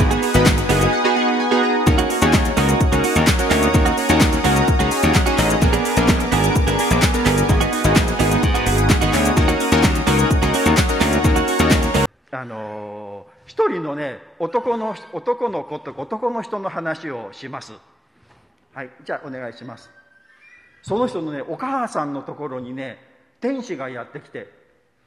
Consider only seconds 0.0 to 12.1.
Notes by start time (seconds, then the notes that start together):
Already playing: B4
0.00 G#1 B3 D#4 F#4 G#4 F#5 G#5 D#6, muted clean electric guitar stroke
0.11 B3 F#4 G#4, closed hi-hat, shaker
0.22 B3 F#4 G#4, open hi-hat, shaker
0.34 G#1 B3 D#4 F#4 B4, muted clean electric guitar stroke, closed hi-hat, shaker
0.46 G#1, muted clean electric guitar stroke, kick, snare, clap, shaker
0.58 muted clean electric guitar stroke, closed hi-hat, shaker
0.69 F#1 B3 D#4 F#4 G#4 D#5, open hi-hat, shaker
0.81 B3 F#4 G#4, closed hi-hat, shaker
0.93 F#5, muted clean electric guitar stroke
1.04 B3 D#4 F#4 G#4
1.16 B3 F#4 G#4 F#5
1.28 muted clean electric guitar stroke
1.40 G#5, muted clean electric guitar stroke
1.51 B3 D#4 F#4 G#4
1.63 A#5, muted clean electric guitar stroke
1.75 muted clean electric guitar stroke
1.86 D#2 C#4 D#4 F#4 A#4 C#5 F#5 A#5 D#6, muted clean electric guitar stroke, kick, shaker
1.98 A#3 C#4 F#4, closed hi-hat, shaker
2.10 A#3 C#4 F#4, open hi-hat, shaker
2.22 D#2 C#4 D#4 F#4 G#4, muted clean electric guitar stroke, closed hi-hat, shaker
2.33 muted clean electric guitar stroke, kick, snare, clap, shaker
2.45 muted clean electric guitar stroke, closed hi-hat, shaker
2.57 C#2 A#3 C#4 D#4 F#4 A#4, open hi-hat, shaker
2.68 A#3 C#4 F#4, closed hi-hat, shaker
2.80 muted clean electric guitar stroke, kick, shaker
2.92 C#2 A#3 C#4 D#4 F#4 A#4, closed hi-hat, shaker
3.04 A#3 C#4 F#4, open hi-hat, shaker
3.15 D#2, muted clean electric guitar stroke, closed hi-hat, shaker
3.27 muted clean electric guitar stroke, kick, snare, clap, shaker
3.39 C#4 D#4 F#4 A#4, muted clean electric guitar stroke, closed hi-hat, shaker
3.50 D2 A#3 C#4 F#4, clap, open hi-hat, shaker
3.62 muted clean electric guitar stroke, closed hi-hat, shaker
3.74 D#2 C#4 D#4 F#4 A#4, muted clean electric guitar stroke, kick, shaker
3.85 A#3 C#4 F#4, closed hi-hat, shaker
3.97 A#3 C#4 F#4, open hi-hat, shaker
4.09 D#2 C#4 D#4 F#4 A#4, closed hi-hat, shaker
4.21 muted clean electric guitar stroke, kick, snare, clap, shaker
4.33 muted clean electric guitar stroke, closed hi-hat, shaker
4.44 C#2 A#3 C#4 D#4 F#4 A#4, open hi-hat, shaker
4.56 A#3 C#4 F#4, closed hi-hat, shaker
4.68 kick, shaker
4.79 C#2 A#3 C#4 D#4 F#4 G#4, closed hi-hat, shaker
4.91 G#5, muted clean electric guitar stroke, open hi-hat, shaker
5.03 D#2, muted clean electric guitar stroke, closed hi-hat, shaker
5.15 F#5, muted clean electric guitar stroke, kick, snare, clap, shaker
5.26 A#3 C#4 D#4 F#4 G#4, closed hi-hat, shaker
5.38 A1 D#5, muted clean electric guitar stroke, clap, open hi-hat, shaker
5.50 muted clean electric guitar stroke, closed hi-hat, shaker
5.61 A#1 B3 D4 G#4 A#4 G#5 D6, muted clean electric guitar stroke, kick, shaker
5.73 B3 D4 G#4, closed hi-hat, shaker
5.85 B3 D4 G#4, open hi-hat, shaker
5.97 A#1 B3 D4 G#4 A#4, muted clean electric guitar stroke, closed hi-hat, shaker
6.08 A#1, muted clean electric guitar stroke, kick, snare, clap, shaker
6.20 muted clean electric guitar stroke, closed hi-hat, shaker
6.32 G#1 B3 D4 G#4 A#4, open hi-hat, shaker
6.43 B3 D4 G#4, closed hi-hat, shaker
6.56 kick, shaker
6.67 G#1 B3 D4 G#4 A#4, closed hi-hat, shaker
6.78 B3 D4 G#4, open hi-hat, shaker
6.90 A#1, muted clean electric guitar stroke, closed hi-hat, shaker
7.02 muted clean electric guitar stroke, kick, snare, clap, shaker
7.14 B3 D4 G#4 A#4, muted clean electric guitar stroke, closed hi-hat, shaker
7.25 G1 B3 D4 G#4, clap, open hi-hat, shaker
7.37 muted clean electric guitar stroke, closed hi-hat, shaker
7.49 G#1 B3 D#4 F#4 G#4 F#5 D#6, muted clean electric guitar stroke, kick, shaker
7.61 B3 D#4 F#4, closed hi-hat, shaker
7.72 B3 D#4 F#4, open hi-hat, shaker
7.84 G#1 B3 D#4 F#4 G#4, muted clean electric guitar stroke, closed hi-hat, shaker
7.96 muted clean electric guitar stroke, kick, snare, clap, shaker
8.08 muted clean electric guitar stroke, closed hi-hat, shaker
8.19 G#1 B3 D#4 F#4 G#4, open hi-hat, shaker
8.31 B3 D#4 F#4, closed hi-hat, shaker
8.43 G#2, muted clean electric guitar stroke, kick, shaker
8.54 B3 D#4 F#4 G#4, closed hi-hat, shaker
8.66 G#1 B3 D#4 F#4, open hi-hat, shaker
8.78 muted clean electric guitar stroke, closed hi-hat, shaker
8.90 F#5, muted clean electric guitar stroke, kick, snare, clap, shaker
9.01 G#1 B3 D#4 F#4 G#4, closed hi-hat, shaker
9.13 D2 C#5, muted clean electric guitar stroke, clap, open hi-hat, shaker
9.25 muted clean electric guitar stroke, closed hi-hat, shaker
9.37 D#2 C#4 D#4 F#4 A#4 C#5 F#5 A#5, muted clean electric guitar stroke, kick, shaker
9.48 A#3 C#4 F#4, closed hi-hat, shaker
9.60 A#3 C#4 F#4, open hi-hat, shaker
9.72 D#2 C#4 D#4 F#4 A#4, muted clean electric guitar stroke, closed hi-hat, shaker
9.83 D#2, muted clean electric guitar stroke, kick, snare, clap, shaker
9.95 muted clean electric guitar stroke, closed hi-hat, shaker
10.07 C#2 A#3 C#4 D#4 F#4 A#4, open hi-hat, shaker
10.19 A#3 C#4 F#4, closed hi-hat, shaker
10.30 muted clean electric guitar stroke, kick, shaker
10.42 C#2 A#3 C#4 D#4 F#4 A#4, closed hi-hat, shaker
10.54 A#3 C#4 F#4, open hi-hat, shaker
10.65 D#2, muted clean electric guitar stroke, closed hi-hat, shaker
10.77 muted clean electric guitar stroke, kick, snare, clap, shaker
10.89 C#4 D#4 F#4 A#4, muted clean electric guitar stroke, closed hi-hat, shaker
11.00 D2 A#3 C#4 F#4, clap, open hi-hat, shaker
11.12 muted clean electric guitar stroke, closed hi-hat, shaker
11.24 D#2 C#4 D#4 F#4 A#4, muted clean electric guitar stroke, kick, shaker
11.36 A#3 C#4 F#4, closed hi-hat, shaker
11.47 A#3 C#4 F#4, open hi-hat, shaker
11.59 D#2 C#4 D#4 F#4 A#4, closed hi-hat, shaker
11.71 muted clean electric guitar stroke, kick, snare, clap, shaker
11.83 muted clean electric guitar stroke, closed hi-hat, shaker
11.94 C#2 A#3 C#4 D#4 F#4 A#4, open hi-hat, shaker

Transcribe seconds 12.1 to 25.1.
あのー、一人のね男の男の子と男の人の話をします。はい。じゃあお願いします。その人のねお母さんのところにね天使がやってきて